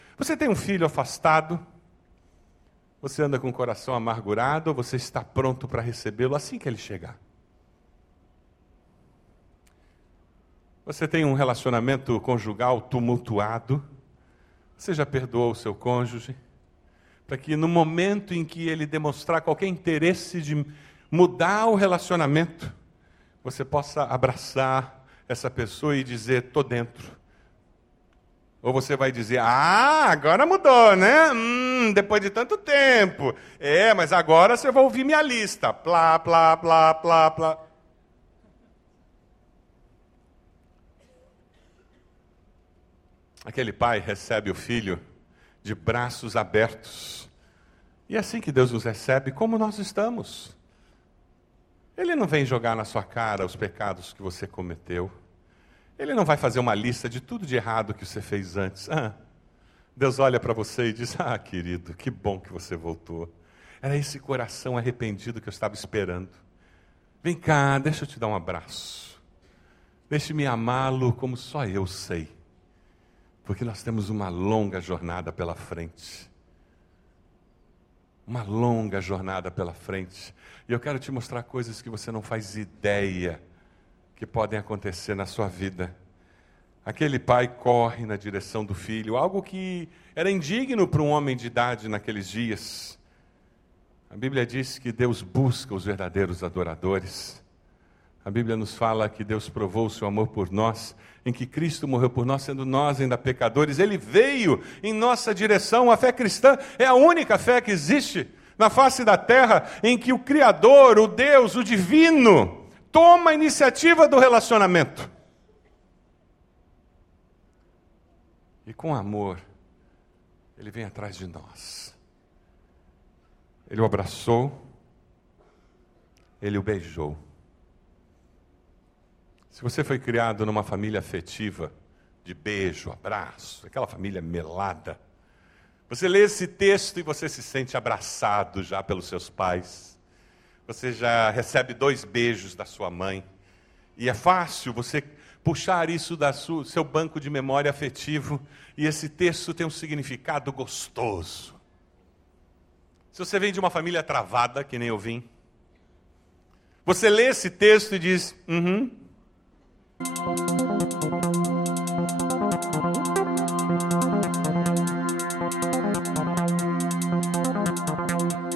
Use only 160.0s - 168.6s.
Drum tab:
HH |xx-xxx-xxx-xxx-x|xx-xxx-xxx-xxx-x|xx-xxx-xxx-xxx-x|xx-xxx-xxx-xxx-x|

HH |xx-xxx-xxx-xxx-x|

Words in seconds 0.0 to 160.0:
Você tem um filho afastado? Você anda com o coração amargurado ou você está pronto para recebê-lo assim que ele chegar? Você tem um relacionamento conjugal tumultuado? Você já perdoou o seu cônjuge? Para que no momento em que ele demonstrar qualquer interesse de mudar o relacionamento, você possa abraçar essa pessoa e dizer: estou dentro, ou você vai dizer, ah, agora mudou, né? Hum, depois de tanto tempo. É, mas agora você vai ouvir minha lista. Plá, plá, plá, plá, plá. Aquele pai recebe o filho de braços abertos. E é assim que Deus nos recebe, como nós estamos. Ele não vem jogar na sua cara os pecados que você cometeu. Ele não vai fazer uma lista de tudo de errado que você fez antes. Ah, Deus olha para você e diz: Ah, querido, que bom que você voltou. Era esse coração arrependido que eu estava esperando. Vem cá, deixa eu te dar um abraço. Deixe-me amá-lo como só eu sei, porque nós temos uma longa jornada pela frente. Uma longa jornada pela frente. E eu quero te mostrar coisas que você não faz ideia que podem acontecer na sua vida. Aquele pai corre na direção do filho, algo que era indigno para um homem de idade naqueles dias. A Bíblia diz que Deus busca os verdadeiros adoradores. A Bíblia nos fala que Deus provou o seu amor por nós, em que Cristo morreu por nós, sendo nós ainda pecadores. Ele veio em nossa direção. A fé cristã é a única fé que existe na face da terra em que o Criador, o Deus, o Divino, toma a iniciativa do relacionamento. E com amor, ele vem atrás de nós. Ele o abraçou, ele o beijou. Se você foi criado numa família afetiva, de beijo, abraço, aquela família melada, você lê esse texto e você se sente abraçado já pelos seus pais. Você já recebe dois beijos da sua mãe. E é fácil você puxar isso do seu banco de memória afetivo. E esse texto tem um significado gostoso. Se você vem de uma família travada, que nem eu vim, você lê esse texto e diz: uhum.